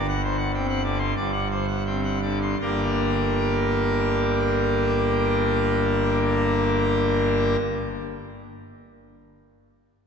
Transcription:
Already playing: G1 G2
0.08 F#5
0.23 C5
0.38 F#5
0.54 C4 G5
0.68 F#5
0.83 D3 D5
0.99 C6
1.16 G1 G2 D5
1.32 F#5
1.51 C5
1.68 F#5
1.86 C4 G5
2.04 F#5
2.22 D3 D5
2.42 C6
2.61 G1 G2 D3 A#3 D4 G4 A#4

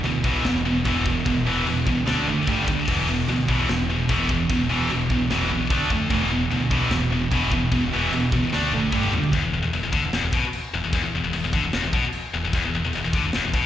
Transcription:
0.03 D2 E2 B2, china
0.24 B1 E2 B2 E3, kick
0.44 E1 E2 B2, snare, china
0.65 E2 B2
0.85 E1 E2 B2 E3, kick, china
1.06 E2 B2, kick
1.26 E1 E2 B2, kick, china
1.45 E1 E2 B2 E3
1.66 E1 E2 B2, china
1.86 C2 E2 B2, kick
2.06 D2 D3 A3 D4, snare, china
2.26 F#1 D3 A3
2.47 G1 G2 D3 G3, kick, china
2.67 D2 G2 D3, kick
2.88 E1 E2 B2 E3, kick, china, crash
3.09 E2 B2
3.28 D2 E2 B2, china
3.48 B1 E2 B2 E3, kick
3.69 E1 E2 B2, snare, china
3.90 E2 B2
4.09 E1 E2 B2 E3, kick, china
4.29 E2 B2, kick
4.49 E1 E2 B2, kick, china
4.70 E1 E2 B2 E3
4.90 E1 E2 B2, china
5.10 B1 E2 B2, kick
5.30 E1 E2 B2 E3, snare, china
5.50 B1 E2 B2
5.70 D2 D3 A3 D4, kick, china
5.90 F2 D3 A3, kick
6.10 E1 E2 B2 E3, kick, china
6.31 E2 B2
6.51 D2 E2 B2, china
6.70 B1 E2 B2 E3, kick
6.90 E1 E2 B2, snare, china
7.12 E2 B2
7.31 E1 E2 B2 E3, kick, china
7.52 E2 B2, kick
7.71 E1 E2 B2, kick, china
7.91 E1 E2 B2 E3
8.11 E1 E2 B2, china
8.32 C#2 E2 B2, kick
8.52 D2 D3 A3 D4, snare
8.72 F1 D3 A3, high tom
8.92 G1 G2 D3 G3, kick, mid tom
9.03 mid tom
9.13 D2 G2 D3, floor tom
9.23 floor tom
9.33 E1 E2, kick, china
9.43 E1 E2
9.53 E1 E2
9.63 E1 E2
9.73 E1 E2, china
9.83 E1 E2
9.93 D2 D3, kick
10.03 E1 E2
10.13 E1 E2, snare, china
10.23 E1 E2
10.33 B1 B2, kick
10.53 china
10.73 E1 E2
10.84 E1 E2
10.93 E1 E2, kick, china
11.04 E1 E2
11.13 E1 E2
11.24 E1 E2
11.33 E1 E2, china
11.43 E1 E2
11.53 D2 D3, kick
11.63 E1 E2
11.73 E1 E2, snare, china
11.83 E1 E2
11.93 B1 B2, kick
12.13 china
12.34 E1 E2
12.43 E1 E2
12.53 E1 E2, kick, china
12.63 E1 E2
12.73 E1 E2
12.84 E1 E2
12.93 E1 E2, china
13.03 E1 E2
13.13 D2 D3, kick
13.24 E1 E2
13.33 E1 E2, snare, china
13.44 E1 E2
13.53 B1 B2, kick

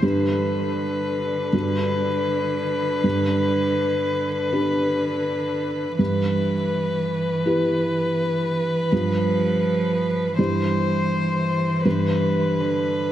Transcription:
0.02 G2 D3 D4 G4 B4
1.53 G2 D4 F#4 B4
3.04 G2
4.52 D4 G4 B4
5.99 G2 E3 B4
7.46 E4 G4 B4
8.92 G2 F3 F4 G4 B4
10.38 G2 E3 E4 G4 C5
11.85 G2 D4 G4 B4
12.60 D3

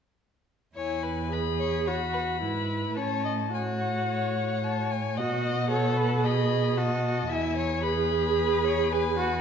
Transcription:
0.75 E2 E4 C#5 G#5
1.03 B4
1.31 G#4 B4 B5
1.59 C#5
1.87 F#4 C#5 B5
2.13 B4
2.41 G#2 E4 B4
2.96 A2 C#4 C#5 A5
3.25 D#5
3.54 F#4 C#5 G#5
3.81 F#5
4.09 C#5
4.63 A5
4.91 G#5
5.17 B2 F#4 D#5 F#5
5.44 D#5
5.71 A4 C#5
5.97 B4
6.24 G#4 D#5 B5
6.77 F#4 D#5 A5
7.29 E2 E4 E5 G#5
7.57 C#5
7.83 G#4 B4 B5
8.37 B4
8.65 C#5
8.92 B4 G#5
9.18 F#4

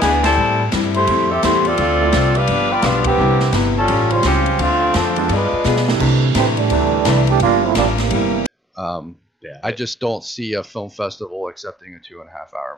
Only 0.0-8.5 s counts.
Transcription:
0.01 D2 E3 B3 D4 G#4, snare, hi-hat pedal, ride
0.05 D4 G#4
0.24 G3 C4 E4 A4, snare, ride
0.37 A2 G3 C4 E4
0.72 G2 A2 G3 C4 E4, snare, hi-hat pedal, ride
0.94 A3 E4 G4 C5, ride
1.07 F2 A2 G3 C4, ride
1.12 E4
1.30 C4 G4 A4 E5
1.43 E2 A2 G3 A3 B3 C4 E4 G4 C5, snare, hi-hat pedal, ride
1.65 C4 F4 A4 D5, ride
1.78 D2 D3 A3 C4 F4, ride
2.01 A3 C4 E4 F4
2.13 C2 D3 A3 C4 F4, snare, hi-hat pedal, ride
2.35 D4 G4 B4 F5, ride
2.47 G1 G2 F3 B3, ride
2.52 D4
2.71 F4 B4 D5 G5
2.82 B1 G2 F3 G3 B3 D4 F4, snare, hi-hat pedal, ride
2.86 D4
3.04 E3 G3 B3 C4 D4 G4, kick, ride
3.18 C2 C3 G3 B3 D4 E4 B4
3.40 snare
3.53 G1 C3 G3 B3 E4, snare, hi-hat pedal, ride
3.77 G3 C#4 F4 A4
3.88 A1 A2 G3 C#4, ride
3.93 F4
4.10 C#3 G3 C#4 F4 C5, ride
4.23 C#2 A2 F3 G3 C4 C#4 F4 G4, snare, hi-hat pedal, ride
4.46 ride
4.59 D2 D3 A3 C4 D4 F4, ride
4.94 F2 D3 F3 A3 C4 D4 F4 A4, snare, hi-hat pedal, ride
5.16 G#3 B3 D4 F4, ride
5.29 G2 G3 G#3 B3 D4 F4 G#4 B4, ride
5.53 muted upright bass stroke
5.64 B2 G3 B3 F4 G#4, snare, hi-hat pedal
5.76 snare
5.88 C3 G3 A3 D4 E4, snare
5.99 C3 E3 G3 A3 C4 D4, kick, crash
6.35 A2 C3 E3 G3 A3 C4 D4, snare, hi-hat pedal, ride
6.57 E3 G3 A3 D4, ride
6.70 D2 C3 E3 A3, ride
6.75 D4
7.05 C2 C3 E3 A3 D4, snare, hi-hat pedal, ride
7.27 E3 A3 D4 G4, ride
7.39 G1 G2 F3 G3 A#3 D4 F4, ride
7.44 A#3 D4
7.65 F3 A3 C4 E4
7.75 A1 G2 F3 G3 A#3 D4, snare, hi-hat pedal, ride
7.98 C3 E3 G3 A#3, snare, ride
8.11 G1 C3 G3 A#3, ride
8.15 E4

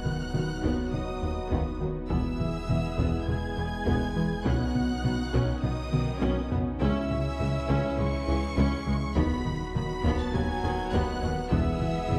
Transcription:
Already playing: D#1 F#3 B3 D#4 F#4 B4 F#5 F#6
0.05 D#3, taiko low-mid
0.33 D#2 D#3 F#4, taiko low-mid
0.63 D#2 B3, taiko
0.92 D#2 F#3 D#4 D#5 D#6, taiko low-mid
1.22 D#2 D#3 B4
1.51 D#2 B3, taiko
1.81 D#2 D#3 F#3 F#4
2.09 E1 E2 E3 G#3 B3 E4 G#4 E5 E6, taiko
2.40 E3, taiko low-mid
2.69 E1 E2 E3 B3, taiko low-mid
2.98 E1 E2 E3 B3, taiko
3.28 E1 E2 G#3 G#5 G#6, taiko low-mid
3.57 E1 E2 E3 E4
3.87 E1 E2 E3 B3, taiko
4.16 E1 E2 E3 G#3 B3
4.45 B1 B2 D#3 B3 C#4 D#4 F#4 C#5 F#5 F#6, taiko
4.75 B3, taiko low-mid
5.04 B1 B2 F#3 B3 F#4, taiko low-mid
5.33 B1 B2 B3 C#4, taiko
5.63 B1 B2 B3 D#4 D#5 D#6, taiko low-mid
5.92 B1 B2 F#3 B4, taiko mid
6.22 B1 B2 B3 C#4, taiko high
6.51 B1 B2 B3 F#4, taiko low
6.81 C#2 C#3 E3 G#3 C#4 E4 G#4 E5 E6, taiko
7.11 C#3, taiko low-mid
7.39 C#2 C#3 E3 G#3, taiko low-mid
7.69 C#2 C#3 C#4, taiko
7.98 C#2 E3 G#3 C#6 C#7, taiko low-mid
8.28 C#2 E3 C#4
8.57 C#2 C#3 C#4, taiko
8.86 C#2 C#3 G#3
9.16 D#1 D#2 F#3 B3 D#4 F#4 B4 B5 B6, taiko
9.45 D#3, taiko low-mid
9.75 D#2 D#3 F#4 B5 B6, taiko low-mid
10.04 D#2 B3, taiko
10.19 A5 A6
10.33 D#2 F#3 D#4 G#5 G#6, taiko low-mid
10.63 D#2 D#3 B4
10.92 D#2 B3 F#5 F#6, taiko
11.22 D#2 D#3 F#3 F#4
11.51 E1 E2 E3 G#3 B3 E4 G#4 E5 E6, taiko
11.81 E3, taiko low-mid
12.10 E1 E2 E3 B3, taiko low-mid

